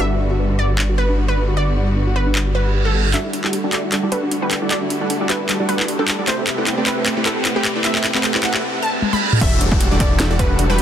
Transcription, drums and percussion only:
0.79 clap medium
2.35 clap medium
3.14 clap soft
3.14 closed hi-hat medium
3.33 closed hi-hat medium
3.44 clap soft
3.53 closed hi-hat medium
3.73 clap soft
3.73 closed hi-hat medium
3.92 clap medium
3.92 closed hi-hat medium
4.12 closed hi-hat medium
4.31 closed hi-hat medium
4.51 clap medium
4.51 closed hi-hat medium
4.71 clap medium
4.71 closed hi-hat medium
4.90 closed hi-hat medium
5.10 closed hi-hat medium
5.30 clap medium
5.30 closed hi-hat medium
5.49 clap medium
5.49 closed hi-hat medium
5.69 closed hi-hat medium
5.80 clap medium
5.88 closed hi-hat medium
6.08 clap medium
6.08 closed hi-hat medium
6.28 clap medium
6.28 closed hi-hat medium
6.47 clap medium
6.47 closed hi-hat medium
6.67 clap medium
6.67 closed hi-hat medium
6.86 clap medium
6.86 closed hi-hat medium
7.06 clap medium
7.06 closed hi-hat medium
7.26 clap medium
7.26 closed hi-hat medium
7.45 clap medium
7.45 closed hi-hat medium
7.65 clap medium
7.65 closed hi-hat medium
7.84 clap medium
7.84 closed hi-hat medium
7.95 clap medium
8.04 clap medium
8.04 closed hi-hat medium
8.15 clap medium
8.24 clap medium
8.24 closed hi-hat medium
8.35 clap medium
8.43 clap loud
8.43 closed hi-hat medium
8.54 clap medium
9.02 high tom medium
9.13 high tom medium
9.33 mid tom medium
9.41 kick loud
9.41 closed hi-hat medium
9.41 crash loud
9.61 closed hi-hat medium
9.72 kick loud
9.81 closed hi-hat medium
10.00 kick loud
10.00 closed hi-hat medium
10.20 snare loud
10.20 closed hi-hat medium
10.39 kick medium
10.39 closed hi-hat medium
10.59 closed hi-hat medium
10.78 closed hi-hat medium

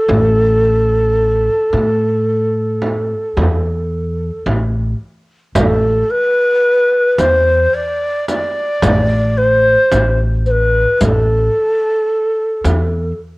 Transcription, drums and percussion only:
0.08 frame drum medium
1.73 frame drum medium
2.82 frame drum medium
3.37 frame drum medium
4.47 frame drum medium
5.55 riq medium
5.55 frame drum medium
7.18 riq soft
7.18 frame drum medium
8.28 riq soft
8.28 frame drum medium
8.82 riq medium
8.82 frame drum medium
9.92 riq soft
9.92 frame drum medium
10.46 riq soft
11.01 riq medium
11.01 frame drum medium
12.64 riq soft
12.64 frame drum medium

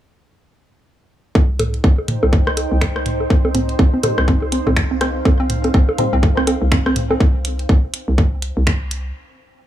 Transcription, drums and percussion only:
1.35 kick loud
1.35 low bongo soft
1.59 closed hi-hat medium
1.59 mid tom medium
1.59 low bongo medium
1.74 closed hi-hat soft
1.84 kick loud
1.98 low bongo soft
2.08 closed hi-hat medium
2.08 mid tom medium
2.23 low bongo medium
2.33 kick loud
2.47 cross-stick medium
2.57 closed hi-hat medium
2.57 low bongo soft
2.81 finger snap loud
2.81 kick loud
2.81 low bongo medium
2.96 cross-stick medium
3.06 closed hi-hat medium
3.06 mid tom medium
3.20 low bongo soft
3.30 kick loud
3.45 low bongo medium
3.55 closed hi-hat medium
3.55 mid tom medium
3.69 closed hi-hat soft
3.79 kick loud
3.79 low bongo soft
4.03 closed hi-hat medium
4.03 mid tom medium
4.03 low bongo medium
4.18 cross-stick medium
4.28 kick loud
4.42 low bongo soft
4.52 closed hi-hat medium
4.67 mid tom medium
4.67 low bongo medium
4.77 finger snap loud
4.77 kick loud
5.01 cross-stick medium
5.01 closed hi-hat medium
5.01 low bongo soft
5.25 kick loud
5.25 low bongo medium
5.50 closed hi-hat medium
5.50 mid tom medium
5.64 closed hi-hat soft
5.64 low bongo soft
5.74 kick loud
5.89 low bongo medium
5.98 closed hi-hat medium
5.98 mid tom medium
6.23 kick loud
6.23 low bongo soft
6.37 cross-stick medium
6.47 closed hi-hat medium
6.47 low bongo medium
6.72 finger snap loud
6.72 kick loud
6.86 cross-stick medium
6.86 low bongo soft
6.96 closed hi-hat loud
6.96 mid tom medium
7.11 low bongo medium
7.20 kick loud
7.45 closed hi-hat loud
7.59 closed hi-hat soft
7.69 kick loud
7.94 closed hi-hat medium
8.18 kick loud
8.42 closed hi-hat medium
8.67 finger snap loud
8.67 kick loud
8.91 closed hi-hat loud

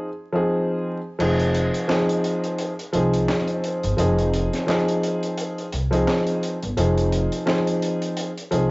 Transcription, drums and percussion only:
1.20 crash medium
1.39 closed hi-hat medium
1.54 closed hi-hat medium
1.74 closed hi-hat medium
1.90 snare loud
1.90 clap medium
2.09 closed hi-hat medium
2.24 closed hi-hat medium
2.44 closed hi-hat medium
2.59 closed hi-hat medium
2.79 closed hi-hat medium
2.93 closed hi-hat medium
3.14 closed hi-hat medium
3.29 snare loud
3.29 clap medium
3.48 closed hi-hat medium
3.64 closed hi-hat medium
3.83 closed hi-hat medium
3.98 closed hi-hat loud
4.19 closed hi-hat soft
4.34 closed hi-hat medium
4.53 snare soft
4.53 closed hi-hat medium
4.69 snare loud
4.69 clap medium
4.88 closed hi-hat medium
5.03 closed hi-hat medium
5.23 closed hi-hat medium
5.38 closed hi-hat medium
5.58 closed hi-hat medium
5.73 closed hi-hat medium
5.93 closed hi-hat medium
6.08 snare loud
6.08 clap medium
6.27 closed hi-hat medium
6.43 closed hi-hat medium
6.63 closed hi-hat medium
6.78 closed hi-hat loud
6.98 closed hi-hat soft
7.13 closed hi-hat medium
7.32 closed hi-hat medium
7.48 snare loud
7.48 clap medium
7.67 closed hi-hat medium
7.82 closed hi-hat medium
8.02 closed hi-hat medium
8.17 closed hi-hat medium
8.37 closed hi-hat medium
8.52 closed hi-hat medium

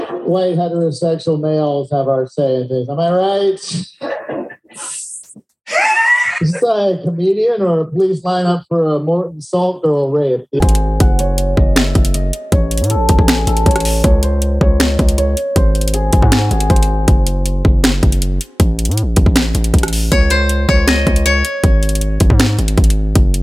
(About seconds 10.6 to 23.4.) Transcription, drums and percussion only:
10.62 kick loud
10.62 closed hi-hat soft
10.69 closed hi-hat medium
10.75 closed hi-hat medium
11.00 kick loud
11.00 closed hi-hat medium
11.19 closed hi-hat medium
11.38 closed hi-hat medium
11.57 kick medium
11.76 finger snap loud
11.76 snare loud
11.76 closed hi-hat medium
11.95 kick medium
11.95 closed hi-hat soft
12.05 closed hi-hat medium
12.14 closed hi-hat medium
12.33 closed hi-hat medium
12.52 kick loud
12.52 closed hi-hat medium
12.71 closed hi-hat medium
12.78 closed hi-hat medium
12.84 closed hi-hat soft
12.90 closed hi-hat medium
13.09 kick medium
13.09 closed hi-hat medium
13.19 kick medium
13.28 finger snap loud
13.28 snare loud
13.28 closed hi-hat medium
13.47 closed hi-hat medium
13.57 closed hi-hat medium
13.66 kick loud
13.66 closed hi-hat medium
13.71 closed hi-hat medium
13.76 cross-stick medium
13.76 closed hi-hat medium
13.80 closed hi-hat medium
13.85 open hi-hat medium
14.04 kick loud
14.04 closed hi-hat medium
14.23 closed hi-hat medium
14.42 closed hi-hat medium
14.61 kick medium
14.80 finger snap loud
14.80 snare loud
14.80 closed hi-hat medium
14.99 kick medium
14.99 closed hi-hat soft
15.09 closed hi-hat medium
15.18 closed hi-hat medium
15.37 closed hi-hat medium
15.56 kick loud
15.56 closed hi-hat medium
15.75 closed hi-hat soft
15.81 closed hi-hat medium
15.88 closed hi-hat medium
15.94 closed hi-hat medium
16.13 kick medium
16.13 closed hi-hat medium
16.22 kick medium
16.32 finger snap loud
16.32 snare loud
16.32 closed hi-hat medium
16.51 closed hi-hat soft
16.60 closed hi-hat medium
16.70 kick loud
16.70 closed hi-hat soft
16.76 closed hi-hat medium
16.83 closed hi-hat medium
17.08 kick loud
17.08 closed hi-hat medium
17.27 closed hi-hat medium
17.46 closed hi-hat medium
17.65 kick medium
17.84 finger snap loud
17.84 snare loud
17.84 closed hi-hat medium
18.03 kick medium
18.03 closed hi-hat soft
18.12 closed hi-hat medium
18.22 closed hi-hat medium
18.41 closed hi-hat medium
18.60 kick loud
18.60 closed hi-hat medium
18.79 closed hi-hat medium
18.85 closed hi-hat medium
18.91 closed hi-hat soft
18.97 closed hi-hat medium
19.16 kick medium
19.16 closed hi-hat medium
19.26 kick medium
19.36 finger snap loud
19.36 snare loud
19.36 closed hi-hat medium
19.55 closed hi-hat medium
19.64 closed hi-hat medium
19.74 kick loud
19.74 closed hi-hat medium
19.79 closed hi-hat medium
19.83 cross-stick medium
19.83 closed hi-hat medium
19.88 closed hi-hat medium
19.93 open hi-hat medium
20.12 kick loud
20.12 closed hi-hat medium
20.30 closed hi-hat medium
20.49 closed hi-hat medium
20.69 kick medium
20.88 finger snap loud
20.88 snare loud
20.88 closed hi-hat medium
21.07 kick medium
21.07 closed hi-hat soft
21.16 closed hi-hat medium
21.26 closed hi-hat medium
21.45 closed hi-hat medium
21.64 kick loud
21.64 closed hi-hat medium
21.83 closed hi-hat soft
21.89 closed hi-hat medium
21.95 closed hi-hat medium
22.01 closed hi-hat medium
22.20 kick medium
22.20 closed hi-hat medium
22.30 kick medium
22.40 finger snap loud
22.40 snare loud
22.40 closed hi-hat medium
22.59 closed hi-hat soft
22.68 closed hi-hat medium
22.78 kick loud
22.78 closed hi-hat soft
22.84 closed hi-hat medium
22.90 closed hi-hat medium
23.15 kick loud
23.15 closed hi-hat medium
23.34 closed hi-hat medium

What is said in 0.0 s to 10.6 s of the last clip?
white heterosexual males have our say in things? Am I right? Is this a comedian or a police lineup for a Morton Salt Girl rape, the